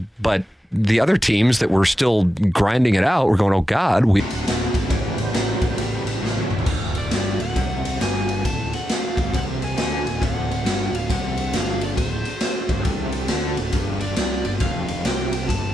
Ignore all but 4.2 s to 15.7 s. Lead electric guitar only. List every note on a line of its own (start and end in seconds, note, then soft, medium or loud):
6.98 7.12 D5 medium
7.13 7.42 D5 medium
7.41 7.97 F#5 loud
8.02 8.43 G#5 loud
8.45 8.74 A5 loud
8.74 8.89 F#5 medium
8.89 9.00 F#5 medium
9.00 9.35 F5 medium
9.35 9.43 F#5 loud
9.64 10.25 G#5 medium
10.25 10.98 F#5 loud
10.95 11.11 F5 medium
11.12 11.56 F#5 medium
11.56 11.84 F5 medium
11.84 11.89 D5 medium
11.97 12.82 C5 medium
14.01 14.15 D5 medium
14.16 14.45 D5 medium
14.46 14.51 D5 medium
14.61 15.07 F5 medium
15.06 15.32 G5 medium
15.34 15.48 G5 loud
15.48 15.74 A5 loud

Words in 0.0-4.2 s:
but the other teams that were still grinding it out were going, "Oh God, we